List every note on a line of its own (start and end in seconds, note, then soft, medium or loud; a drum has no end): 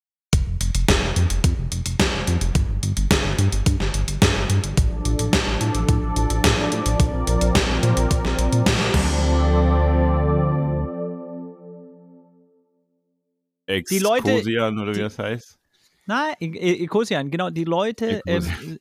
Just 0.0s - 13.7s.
0.33 0.43 F1 loud
0.33 kick loud
0.33 closed hi-hat medium
0.47 0.57 F1 medium
0.61 0.71 F1 medium
0.61 closed hi-hat medium
0.75 0.85 F1 medium
0.75 closed hi-hat medium
0.88 0.98 F1 loud
0.88 kick loud
0.88 snare loud
0.88 closed hi-hat medium
1.03 1.12 F1 medium
1.16 1.26 F2 medium
1.16 closed hi-hat medium
1.30 1.40 F1 medium
1.30 closed hi-hat medium
1.44 1.54 F2 medium
1.44 kick loud
1.44 closed hi-hat medium
1.58 1.68 F1 medium
1.72 1.82 F1 medium
1.72 closed hi-hat medium
1.86 1.96 F1 medium
1.86 closed hi-hat medium
2.00 2.09 F2 loud
2.00 kick loud
2.00 snare loud
2.00 closed hi-hat medium
2.14 2.23 F1 medium
2.27 2.37 F2 medium
2.27 closed hi-hat medium
2.41 2.51 F1 medium
2.41 closed hi-hat medium
2.55 2.65 G1 loud
2.55 kick loud
2.55 closed hi-hat medium
2.69 2.79 G1 medium
2.83 2.93 G1 medium
2.83 closed hi-hat medium
2.97 3.07 G1 medium
2.97 closed hi-hat medium
3.11 3.21 G1 loud
3.11 kick loud
3.11 snare loud
3.11 closed hi-hat medium
3.25 3.34 G1 medium
3.38 3.48 G2 medium
3.38 closed hi-hat medium
3.52 3.62 G1 medium
3.52 closed hi-hat medium
3.66 3.76 G2 loud
3.66 kick loud
3.66 closed hi-hat medium
3.80 3.90 G1 medium
3.80 snare soft
3.94 4.04 G1 medium
3.94 closed hi-hat medium
4.08 4.18 G1 medium
4.08 closed hi-hat medium
4.22 4.32 G2 loud
4.22 kick loud
4.22 snare loud
4.22 closed hi-hat medium
4.36 4.46 G1 medium
4.50 4.59 G2 medium
4.50 closed hi-hat medium
4.64 4.73 G1 medium
4.64 closed hi-hat medium
4.77 4.87 A1 loud
4.77 8.90 F3 medium
4.77 6.97 D4 medium
4.77 6.97 A4 medium
4.77 8.90 D5 medium
4.77 kick loud
4.77 closed hi-hat medium
4.91 5.01 A1 medium
5.05 5.15 A1 medium
5.05 closed hi-hat medium
5.19 5.29 A1 medium
5.19 closed hi-hat medium
5.33 5.43 A1 loud
5.33 kick loud
5.33 snare loud
5.33 closed hi-hat medium
5.47 5.57 A1 medium
5.61 5.71 A2 medium
5.61 closed hi-hat medium
5.75 5.84 A1 medium
5.75 closed hi-hat medium
5.89 5.98 A2 loud
5.89 kick loud
5.89 closed hi-hat medium
6.03 6.12 A1 medium
6.16 6.26 A1 medium
6.16 closed hi-hat medium
6.30 6.40 A1 medium
6.30 closed hi-hat medium
6.44 6.54 A2 loud
6.44 kick loud
6.44 snare loud
6.44 closed hi-hat medium
6.58 6.68 A1 medium
6.72 6.82 A2 medium
6.72 closed hi-hat medium
6.86 6.96 A1 medium
6.86 closed hi-hat medium
7.00 7.09 A#1 loud
7.00 8.92 C4 medium
7.00 8.92 A#4 medium
7.00 kick loud
7.00 closed hi-hat medium
7.14 7.23 A#1 medium
7.27 7.37 A#1 loud
7.27 closed hi-hat medium
7.41 7.51 A#1 medium
7.41 closed hi-hat medium
7.55 7.65 A#1 loud
7.55 kick loud
7.55 snare loud
7.55 closed hi-hat medium
7.69 7.79 A#1 medium
7.83 7.93 A#2 medium
7.83 closed hi-hat medium
7.97 8.07 A#1 medium
7.97 closed hi-hat medium
8.11 8.21 A#1 loud
8.11 kick loud
8.11 closed hi-hat medium
8.25 8.34 A#1 medium
8.25 snare soft
8.39 8.48 A#1 medium
8.39 closed hi-hat medium
8.53 8.62 A#2 medium
8.53 closed hi-hat medium
8.66 8.76 A#2 loud
8.66 kick loud
8.66 snare loud
8.66 closed hi-hat medium
8.80 8.90 A#1 medium
8.94 10.85 D2 medium
8.94 12.20 F3 medium
8.94 12.20 C4 medium
8.94 12.20 A4 medium
8.94 12.20 D5 medium
8.94 kick loud
8.94 crash medium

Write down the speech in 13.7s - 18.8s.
E Die Leute- Exkosian oder wie die- das heißt? Nein, E- E- Ecosian, genau. Die Leute ähm, Ecosian.